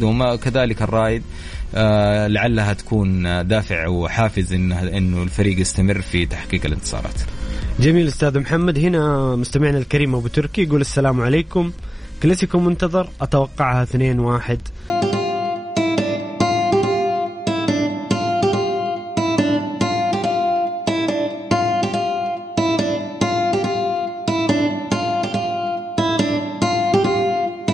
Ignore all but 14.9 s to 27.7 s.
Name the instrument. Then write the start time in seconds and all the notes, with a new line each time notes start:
steel-string acoustic guitar
Already playing: F4
15.02 G4
15.13 F4
15.77 E4
15.98 D4
16.40 F4
16.72 G4
16.83 F4
17.47 E4
17.68 D4
18.11 F4
18.42 G4
18.53 F4
19.17 E4
19.38 D4
19.81 F4
20.13 G4
20.24 F4
20.87 E4
21.08 D4
21.51 F4
21.83 G4
21.94 F4
22.57 E4
22.79 D4
23.21 F4
23.53 G4
23.64 F4
24.28 E4
24.49 D4
24.91 F4
25.23 G4
25.34 F4
25.98 E4
26.19 D4
26.62 F4
26.94 G4
27.04 F4
27.68 E4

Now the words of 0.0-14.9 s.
وما كذلك الرايد لعلها تكون دافع وحافز إنه, إنه الفريق يستمر في تحقيق الانتصارات. جميل أستاذ محمد. هنا مستمعنا الكريم أبو تركي يقول السلام عليكم. كلاسيكو منتظر. أتوقعها 2-1